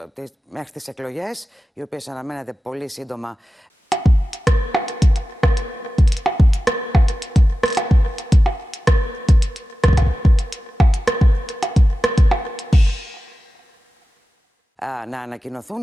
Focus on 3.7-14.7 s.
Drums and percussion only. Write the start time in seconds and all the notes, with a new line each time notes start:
3.92 closed hi-hat, percussion blips
4.06 kick
4.33 closed hi-hat
4.47 kick, cross-stick, closed hi-hat
4.75 percussion blips
4.88 closed hi-hat
5.02 kick, closed hi-hat
5.16 closed hi-hat
5.43 kick, cross-stick, percussion blips
5.57 closed hi-hat
5.98 kick, closed hi-hat
6.08 closed hi-hat
6.12 closed hi-hat
6.17 closed hi-hat
6.26 percussion blips
6.40 kick
6.53 closed hi-hat
6.67 cross-stick, closed hi-hat
6.95 kick, percussion blips
7.08 closed hi-hat
7.22 closed hi-hat
7.36 kick, closed hi-hat
7.63 cross-stick, closed hi-hat
7.66 closed hi-hat
7.68 closed hi-hat
7.70 closed hi-hat
7.73 closed hi-hat
7.75 closed hi-hat
7.77 closed hi-hat, percussion blips
7.91 kick
8.18 closed hi-hat
8.32 kick, closed hi-hat
8.46 percussion blips
8.74 closed hi-hat
8.87 kick, cross-stick, closed hi-hat
9.29 kick, closed hi-hat
9.42 closed hi-hat
9.56 closed hi-hat
9.84 kick, cross-stick, closed hi-hat
9.88 kick
9.93 kick
9.97 kick, closed hi-hat, percussion blips
10.02 kick
10.07 kick
10.25 kick
10.39 closed hi-hat
10.53 closed hi-hat
10.80 kick, percussion blips
10.94 closed hi-hat
11.08 cross-stick, closed hi-hat
11.21 kick
11.49 closed hi-hat
11.63 closed hi-hat, percussion blips
11.76 kick, closed hi-hat
12.04 cross-stick, closed hi-hat
12.18 kick, closed hi-hat
12.31 percussion blips
12.59 closed hi-hat
12.73 kick, crash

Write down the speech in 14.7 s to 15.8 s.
να ανακοινωθούν.